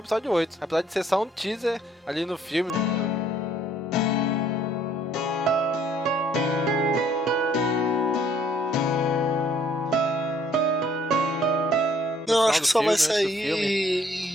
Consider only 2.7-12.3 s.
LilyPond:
<<
  \new Staff \with { instrumentName = "Resonator guitar played with a steel bar" } { \time 4/4 \key cis \minor \tempo 4 = 100 cis''8 r2. r8 | r8 e''4 cis''8 b'8 gis'8 b'8 b'8~ | b'8 r2. r8 | e''4 dis''8 b'8 cis''8 dis''8 e''8. r16 | }
  \new Staff \with { instrumentName = "Accordion" } { \time 4/4 \key cis \minor << { r1 | cis''1 | b'1 | r1 | } \\ { r1 | cis'1~ | cis'2 cis'2 | r1 | } >> }
  \new Staff \with { instrumentName = "Accordion" } { \clef bass \time 4/4 \key cis \minor r1 | e1 | fis2 e2 | r1 | }
  \new Staff \with { instrumentName = "Steel-string acoustic guitar" } { \time 4/4 \key cis \minor <fis, cis fis a cis' a'>2 <fis, cis fis a cis' a'>2 | <cis e cis' gis'>4 <e cis' gis'>4 <cis e cis' dis' gis'>4 <e cis' dis' gis'>4 | <b, fis b dis' fis'>4 <fis b dis' fis'>4 <cis e b cis' gis'>2 | <cis e cis' gis'>4 <e cis' dis' gis'>4 <cis e cis' dis' gis'>4 <e cis' gis'>4 | }
>>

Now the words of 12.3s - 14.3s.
No não, final acho que só filme, vai sair. filme.